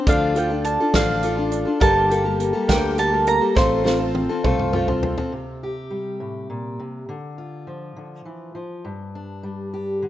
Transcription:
0.07 D2 D3 F3 D4 F4 A4 D5 F5, kick, closed hi-hat
0.35 F3 D4 F4 A4 G5, closed hi-hat
0.50 D4 F4 A4
0.65 D4 A5, closed hi-hat
0.80 D4 F4 A4
0.93 A1 D3 F3 D4 F4 A4 D5 F5, kick, snare, closed hi-hat
1.22 F3 D4 F4 A4, closed hi-hat
1.37 D4 F4 A4
1.51 D4, closed hi-hat
1.65 D4 F4 A4
1.80 G1 G2 D3 G3 A#3 G4 A4 A#4 A5, kick, closed hi-hat
2.10 G3 A#3 G4 A4, closed hi-hat
2.24 G3 A#3 G4 A4
2.40 A#3, closed hi-hat
2.53 G3 A#3 G4 A4
2.68 D2 G2 D3 G3 A#3 G4 A4 A#4 G5, kick, snare, closed hi-hat
2.97 G3 A#3 G4 A4 A5, closed hi-hat
3.12 G3 A#3 G4 A4
3.27 A#3 A#5, closed hi-hat
3.41 G3 A#3 G4 A4
3.55 A1 A3 C4 F4 A4 C5 C6, kick, snare
3.84 A3 C4 F4 A4, snare
3.99 C4 F4 A4
4.15 C4, high tom
4.29 C4 F4 A4
4.44 C2 A3 C4 F4 A4 C5, kick, mid tom
4.59 mid tom
4.73 A3 C4 F4 A4, mid tom
4.87 C4 F4 A4, floor tom
5.03 C4, floor tom
5.17 C4 F4 A4, floor tom
5.32 C3
5.63 G4
5.90 G3
6.20 A2
6.50 A#2
6.79 C3
7.09 D3
7.38 F4
7.67 F3
7.96 D3
8.25 E3
8.55 F3
8.85 G2
9.15 D4
9.43 G3
9.74 G4
10.02 D3

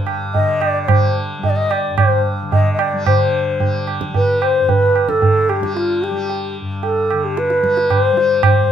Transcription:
Already playing: G2 D3 G3
0.07 tabla na
0.34 D3 D#5, tabla tin, tabla ge
0.61 D5, tabla na
0.84 D5
0.88 G3 C5, tabla na, tabla ge
1.38 G3
1.43 D#5, tabla tin, tabla ge
1.50 D5
1.56 D#5
1.71 D5, tabla na
1.90 G2
1.98 C5, tabla na, tabla ge
2.42 D3
2.52 D#5, tabla tin, tabla ge
2.74 D#5
2.79 D5, tabla na
2.93 G3
3.06 D3 C5, tabla na, tabla ge
3.58 G3, tabla tin, tabla ge
3.87 tabla na
4.01 tabla ke
4.09 G3
4.14 B4, tabla tin, tabla ge
4.42 C5, tabla na
4.60 G2
4.69 B4, tabla tin, tabla ge
4.96 tabla na
5.09 D3 A4, tabla ke
5.22 tabla tin, tabla ge
5.49 G4, tabla na
5.60 G3, tabla ke
5.77 F4, tabla te
6.02 G4, tabla te
6.11 G3
6.30 tabla tin
6.61 G2
6.83 A4, tabla tin
7.10 D3, tabla na
7.24 G4
7.37 B4, tabla te
7.50 tabla te
7.62 G3, tabla ke
7.77 tabla te
7.90 C5, tabla na, tabla ge
8.13 G3
8.17 tabla te
8.43 C5, tabla na, tabla ge
8.62 G2

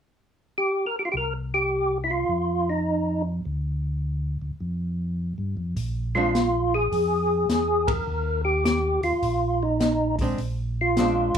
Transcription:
0.58 G4
0.87 A#4
0.99 G4
1.05 F4
1.12 C2 G4
1.17 A#4
1.54 G4
2.04 E4
2.10 F4
2.29 F2
2.70 D#4
3.45 D2
4.42 D2
4.60 F2
5.38 G2
5.57 F2
5.76 A#1, kick, open hi-hat
6.15 G#3 C4 D4 F4
6.35 snare, closed hi-hat
6.74 G#4
6.92 F2, kick, open hi-hat
7.49 E2, snare, closed hi-hat
7.87 A#4, kick, ride
8.07 D#2
8.45 G4
8.65 G4, snare, closed hi-hat
9.03 D#2 F4, open hi-hat
9.22 A#1, kick, open hi-hat
9.63 D#4
9.80 snare, closed hi-hat
10.19 G#3 C4 D4, kick, open hi-hat
10.38 A#1, kick, open hi-hat
10.81 F4
10.97 G#3 C4 D4, snare, closed hi-hat

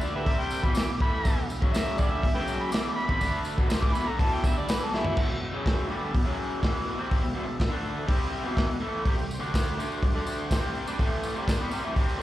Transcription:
Already playing: D3 A3 D4
0.01 B4 D5 E5 G5, tambourine
0.16 G4 B4 E5
0.25 C3 G3 C4 B4 E5 G5, kick, open hi-hat
0.40 G5
0.51 B4 E5 G5, tambourine
0.63 E2 B2 E3 B5, kick
0.75 B4 E5 G5 D6, snare, open hi-hat, tambourine
0.87 E2 B2
0.98 A2 E3 B4 E5 G5 B5, kick
1.02 A3
1.24 E2 B2 B4 E5 G5, kick, open hi-hat, tambourine
1.38 E2 B2
1.50 B4 E5 G5, tambourine
1.61 F#2 C#3 F#3, kick
1.73 E5, snare, open hi-hat, tambourine
1.77 B4 E5 G5
1.98 G2 D3 G3 B4 D5 E5 G5, kick, tambourine
2.11 E5
2.22 E2 B2, kick, open hi-hat
2.27 B4 E5 G5
2.35 F#2 C#3 F#3 B4 E5 G5
2.48 B4 E5 G5, tambourine
2.63 B5
2.70 E2 B2 E3 D6, snare, open hi-hat, tambourine
2.76 B4 E5 A5
2.96 B5
3.02 B4 E5 G5
3.08 C3 G3, kick
3.21 D3 A3 D4, kick, open hi-hat, tambourine
3.27 B4 E5 A5
3.45 B4 E5, tambourine
3.50 G5
3.57 E2 B2, kick
3.69 C3 G3 B4 E5 G5, snare, open hi-hat, tambourine
3.81 A2 E3 D6, kick
3.94 E2 B2 B4 E5 F#5 B5, tambourine
4.05 D3 A3 A#5
4.18 E2 B2 E3 B4 E5 A5, kick, open hi-hat
4.34 G5
4.44 G2 D3 G3 B4 E5 G5, kick, tambourine
4.58 D5
4.68 E2 B2 E3 B4 E5 G5, snare, open hi-hat, tambourine
4.84 A4
4.93 F#2 C#3 E4 B4 E5 G5, snare, tambourine
5.04 E2 B2, floor tom
5.15 E2 B2, kick, crash
5.20 B4 E5 G5
5.29 E2 B2
5.45 B4 E5 G5
5.52 F#2 C#3 F#3
5.66 B4 E5 G5, kick, snare, open hi-hat
5.88 G2 D3 G3
5.94 B4 E5 A5
6.13 E2 B2, kick, open hi-hat
6.18 B4 E5 F#5
6.24 F#2 C#3 F#3
6.40 B4 E5 G5
6.61 E2 B2 E3, kick, snare, open hi-hat
6.66 B4 E5 F#5
6.88 B4 E5 F#5
6.97 C3 G3 C4
7.10 B4 E5 G5, kick, open hi-hat
7.22 E2 B2
7.34 E2 B2 B4 E5 A5
7.46 E2 B2
7.59 B4 E5 G5, kick, snare, open hi-hat
7.70 D3 A3 D4
7.83 B4 E5 G5
8.07 C3 G3 C4 B4 E5 G5, kick, open hi-hat
8.32 B4 E5 G5
8.43 E2 B2 E3
8.56 B4 E5 F#5, kick, snare, open hi-hat
8.69 E2 B2
8.80 A2 E3 A3 B4 E5 G5
9.05 C3 G3 G4 C5 G5, kick, open hi-hat
9.16 C3 G3, tambourine
9.31 G4 C5 G5, tambourine
9.39 D3 A3 D4, tambourine
9.54 G4 C5 G5, kick, snare, open hi-hat, tambourine
9.67 tambourine
9.78 D3 A3 D4 G4 C5 G5, tambourine
9.92 tambourine
10.03 C3 G3 G4 C5 D5, kick, open hi-hat
10.14 D3 A3 D4
10.25 G4 C5 G5, tambourine
10.38 tambourine
10.48 C3 G4 C5 G5, kick, open hi-hat, tambourine
10.52 G3 C4, snare
10.63 tambourine
10.73 G4 C5 G5, tambourine
10.86 G3 D4, tambourine
10.97 A2 E3 A3 G4 C5 G5, kick, open hi-hat
11.22 G4 C5 G5, tambourine
11.35 C3 G3, tambourine
11.46 G3 D4 G4 C5 G5, kick, snare, open hi-hat, tambourine
11.59 E3 B3, tambourine
11.70 C3 G3 G4 C5 G5, tambourine
11.84 A2 E3
11.94 C3 G3 C4 G4 C5, kick, open hi-hat, tambourine
11.99 A5
12.09 tambourine
12.18 D3

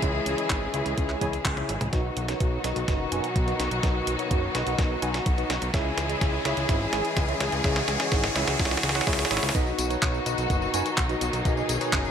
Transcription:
Already playing: C#3 E3 G#3 E4 G#4
0.02 C#2 E4 G#4 C#5 E5, kick, closed hi-hat
0.26 C#2, closed hi-hat
0.38 E4 G#4 C#5 D#5, closed hi-hat
0.50 G#1, kick, clap, closed hi-hat
0.74 C#2 E4 G#4 C#5 E5, closed hi-hat
0.86 C#2, closed hi-hat
0.98 C#2, kick, closed hi-hat
1.09 clap
1.21 C#2 E4 G#4 C#5 G#5, kick, closed hi-hat, high tom
1.33 closed hi-hat
1.45 C#2, kick, clap, closed hi-hat, mid tom
1.57 E4 G#4 C#5 E5, closed hi-hat, mid tom
1.69 G#1, closed hi-hat
1.81 C#2, closed hi-hat, mid tom
1.93 B1 B2 D#3 F#3 D#4 F#4 B4 D#5, kick, snare, closed hi-hat, riser
2.17 B1, closed hi-hat
2.28 D#4 F#4 B4 C#5, snare, closed hi-hat
2.40 B1, kick, closed hi-hat
2.64 B1 D#4 F#4 B4 D#5, snare, closed hi-hat
2.76 B1, closed hi-hat
2.88 F#1, kick, snare, closed hi-hat
3.12 F#1 D#4 F#4 B4 G#5, closed hi-hat
3.24 closed hi-hat
3.36 B1, kick, closed hi-hat
3.48 D#4 F#4 B4 D#5, closed hi-hat
3.60 B1, snare, closed hi-hat
3.71 B1, closed hi-hat
3.83 B1 D#4 F#4 B4 D#5, kick, snare, closed hi-hat
4.07 B1, closed hi-hat
4.19 D#4 F#4 B4 C#5, closed hi-hat
4.31 F#1, kick, closed hi-hat
4.55 B1 D#4 F#4 B4 D#5, snare, closed hi-hat
4.67 B1, closed hi-hat
4.79 B1, kick, snare, closed hi-hat
5.02 B1 D#4 F#4 B4 G#5, closed hi-hat
5.14 snare, closed hi-hat
5.26 B1, kick, closed hi-hat
5.38 D#4 F#4 B4 D#5, closed hi-hat
5.50 B1, snare, closed hi-hat
5.62 B1, closed hi-hat
5.74 C#2 C#3 E3 G#3 E4 G#4 C#5 E5, kick, snare, closed hi-hat
5.98 C#2, snare, closed hi-hat
6.09 E4 G#4 C#5 D#5, closed hi-hat
6.21 C#2, kick, snare, closed hi-hat
6.45 C#2 E4 G#4 C#5 E5, snare, closed hi-hat
6.57 C#2, closed hi-hat
6.69 G#1, kick, snare, closed hi-hat
6.93 G#1 E4 G#4 C#5 G#5, snare, closed hi-hat
7.05 closed hi-hat
7.17 C#2, kick, snare, closed hi-hat
7.28 E4 G#4 C#5 E5, closed hi-hat
7.40 C#2, snare, closed hi-hat
7.52 C#2, closed hi-hat
7.64 C#2 E4 F#4 G#4 C#5 E5, kick, snare, closed hi-hat
7.76 snare, closed hi-hat
7.88 C#2, snare, closed hi-hat
8.00 E4 G#4 C#5 D#5, snare, closed hi-hat
8.12 G#1, kick, snare, closed hi-hat
8.24 snare
8.36 C#2 E4 G#4 C#5 E5, snare, closed hi-hat
8.48 C#2, snare, closed hi-hat
8.60 C#2, kick, snare, closed hi-hat
8.65 snare
8.71 snare
8.77 snare
8.83 C#2, snare, closed hi-hat
8.89 snare
8.95 E4 G#4 C#5 F#5, snare, closed hi-hat
9.01 snare
9.07 C#2 E4 G#4 C#5 E5, kick, snare, closed hi-hat
9.13 snare
9.19 snare, closed hi-hat
9.25 snare
9.31 G#1 E4 G#4 C#5 E5, snare, closed hi-hat
9.37 snare
9.43 C#2, snare, closed hi-hat
9.49 snare
9.55 B1 B2 D#3 F#3 D#4 F#4 B4 D#5, kick, closed hi-hat, tambourine
9.67 tambourine
9.79 B1, closed hi-hat, tambourine
9.90 D#4 F#4 B4 C#5, closed hi-hat, tambourine
10.02 B1, kick, clap, closed hi-hat, tambourine
10.14 tambourine
10.26 B1 D#4 F#4 B4 D#5, closed hi-hat, tambourine
10.38 B1, closed hi-hat, tambourine
10.50 F#1, kick, closed hi-hat, tambourine
10.62 tambourine
10.74 F#1 D#4 F#4 B4 G#5, closed hi-hat, tambourine
10.86 closed hi-hat, tambourine
10.98 B1, kick, clap, closed hi-hat, tambourine
11.09 D#4 F#4 B4 D#5, closed hi-hat, tambourine
11.21 B1, closed hi-hat, tambourine
11.33 B1, closed hi-hat, tambourine
11.45 B1 D#4 F#4 G#4 B4 D#5, kick, closed hi-hat, tambourine
11.57 tambourine
11.69 B1, closed hi-hat, tambourine
11.81 D#4 F#4 B4 C#5, closed hi-hat, tambourine
11.93 F#1, kick, clap, closed hi-hat, tambourine
12.05 tambourine

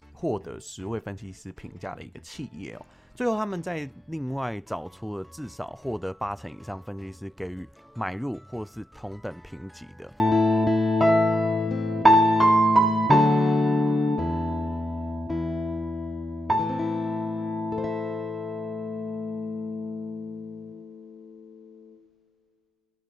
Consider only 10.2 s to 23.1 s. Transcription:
Already playing: A2 E4 A5
10.32 E4
10.67 E4
11.01 E3 E5
11.71 C4
12.05 A2 E4 A5
12.40 C6
12.76 B5
13.09 D3 F#3 A3 D4 F#4 A5
14.18 E2 E4
15.29 E2 E4
16.49 A2 A5
16.59 E3
16.69 C4
16.79 E4
17.72 A4
17.78 C5
17.84 E5

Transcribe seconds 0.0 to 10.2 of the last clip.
获得十位分析师评价的一个企业哦，最后他们在另外找出了至少获得八成以上分析师给予买入或是同等评级的。